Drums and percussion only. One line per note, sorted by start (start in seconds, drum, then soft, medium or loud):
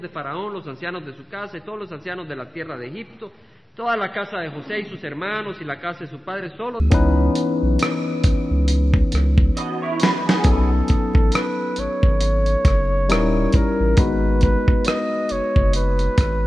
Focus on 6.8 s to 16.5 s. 6.92 kick loud
6.92 closed hi-hat medium
7.35 closed hi-hat medium
7.79 cross-stick medium
7.79 closed hi-hat medium
8.24 kick medium
8.24 closed hi-hat medium
8.68 closed hi-hat medium
8.94 kick medium
9.12 cross-stick soft
9.12 closed hi-hat medium
9.38 kick medium
9.57 closed hi-hat medium
10.00 snare medium
10.00 closed hi-hat medium
10.29 snare medium
10.44 kick medium
10.44 closed hi-hat medium
10.88 kick medium
10.88 closed hi-hat medium
11.15 kick medium
11.32 cross-stick medium
11.32 closed hi-hat medium
11.76 closed hi-hat soft
12.03 kick medium
12.21 closed hi-hat medium
12.46 closed hi-hat soft
12.65 kick medium
12.65 cross-stick soft
12.65 closed hi-hat medium
13.10 cross-stick medium
13.10 closed hi-hat medium
13.52 kick medium
13.52 closed hi-hat medium
13.97 kick loud
13.97 closed hi-hat medium
14.41 kick medium
14.41 closed hi-hat medium
14.68 kick medium
14.85 cross-stick medium
14.85 closed hi-hat medium
15.29 closed hi-hat medium
15.56 kick medium
15.73 closed hi-hat medium
15.99 closed hi-hat soft
16.18 kick medium
16.18 cross-stick soft
16.18 closed hi-hat medium